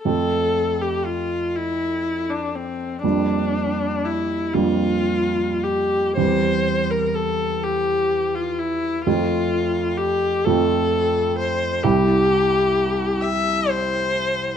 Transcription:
X:1
M:6/8
L:1/16
Q:3/8=41
K:F
V:1 name="Viola"
A3 G F2 E3 D C2 | D4 E2 F4 G2 | c3 B A2 G3 F E2 | F4 G2 A4 c2 |
G6 e2 c4 |]
V:2 name="Grand piano"
[F,,A,C]12 | [F,,G,B,D]6 [F,,G,B,D]6 | [E,,G,CG]12 | [F,,A,CF]6 [F,,A,CF]6 |
[C,,G,CE]12 |]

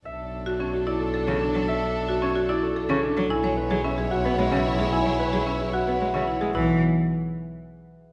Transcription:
X:1
M:3/4
L:1/16
Q:1/4=111
K:Bdor
V:1 name="Harp"
e4 c2 d A2 c3 | e4 c2 d A2 c3 | g2 B2 e2 f B2 e2 G | g2 B2 e2 f B2 e2 G |
B2 z8 z2 |]
V:2 name="Violin section"
[DA]12- | [DA]8- [DA]3 z | [Ec]12- | [Ec]8- [Ec]3 z |
z12 |]
V:3 name="Marimba"
z3 F C F E z A C D z | z3 F C F E z A C D z | E c z G C G F z c C E G | E c z G C G F z c C E G |
E2 z8 z2 |]
V:4 name="Cello" clef=bass
z8 z C, z F, | z8 z C, z F, | z F, z F, z3 B, G, C, z G, | z F, z F, z3 B, G, C, z G, |
E,2 z8 z2 |]
V:5 name="Double bass" clef=bass
B,,,12- | B,,,12 | B,,,12- | B,,,12 |
B,,,2 z8 z2 |]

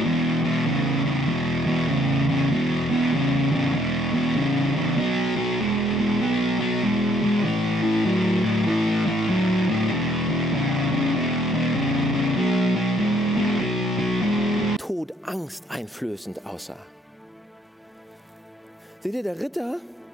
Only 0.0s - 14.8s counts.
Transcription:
X:1
M:4/4
L:1/8
Q:"Swing" 1/4=97
K:E
V:1 name="Distorted electric guitar" clef=bass
[E,,B,,] [E,,B,,] [E,,C,] [E,,C,] [E,,B,,] [E,,B,,] [E,,C,] [E,,C,] | [E,,B,,] [E,,B,,] [E,,C,] [E,,C,] [E,,B,,] [E,,B,,] [E,,C,] [E,,C,] | [B,,F,] [B,,F,] [B,,G,] [B,,G,] [B,,F,] [B,,F,] [B,,G,] [B,,G,] | [A,,E,] [A,,E,] [A,,F,] [A,,F,] [A,,E,] [A,,E,] [A,,F,] [A,,F,] |
[E,,B,,] [E,,B,,] [E,,C,] [E,,C,] [E,,B,,] [E,,B,,] [E,,C,] [E,,C,] | [B,,F,] [B,,F,] [B,,G,] [B,,G,] [B,,F,] [B,,F,] [B,,G,] [B,,G,] |]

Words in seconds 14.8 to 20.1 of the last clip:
Tod angsteinflößend aussah. Seht ihr, der Ritter